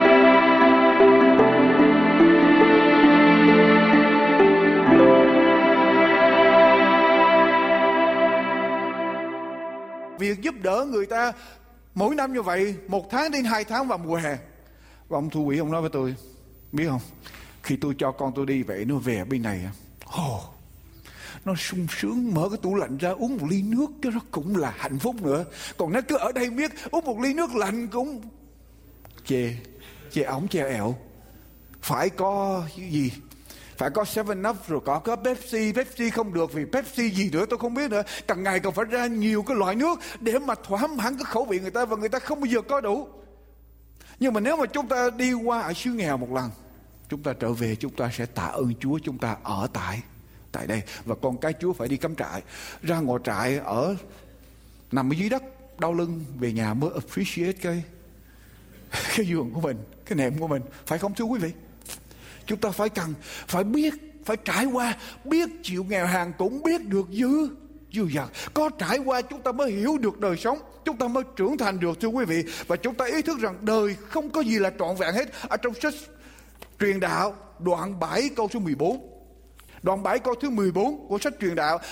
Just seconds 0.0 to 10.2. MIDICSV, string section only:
0, 0, Header, 1, 2, 480
1, 0, Start_track
1, 0, Key_signature, 0, "major"
1, 0, Tempo, 784314
1, 842, Time_signature, 4, 2, 24, 8
1, 1337, Tempo, 865801
1, 2297, Tempo, 940439
1, 2777, Tempo, 969305
1, 5411, End_track
2, 0, Start_track
2, 0, Title_t, "String section"
2, 0, Program_c, 0, 48
2, 0, Note_on_c, 0, 48, 51
2, 0, Note_on_c, 0, 55, 51
2, 0, Note_on_c, 0, 64, 56
2, 827, Note_off_c, 0, 48, 0
2, 828, Note_off_c, 0, 55, 0
2, 828, Note_off_c, 0, 64, 0
2, 843, Note_on_c, 0, 57, 47
2, 843, Note_on_c, 0, 62, 59
2, 846, Note_on_c, 0, 53, 51
2, 2759, Note_off_c, 0, 57, 0
2, 2759, Note_off_c, 0, 62, 0
2, 2760, Note_off_c, 0, 53, 0
2, 2784, Note_on_c, 0, 48, 46
2, 2784, Note_on_c, 0, 64, 56
2, 2786, Note_on_c, 0, 55, 43
2, 4895, Note_off_c, 0, 48, 0
2, 4895, Note_off_c, 0, 64, 0
2, 4897, Note_off_c, 0, 55, 0
2, 5411, End_track
0, 0, End_of_file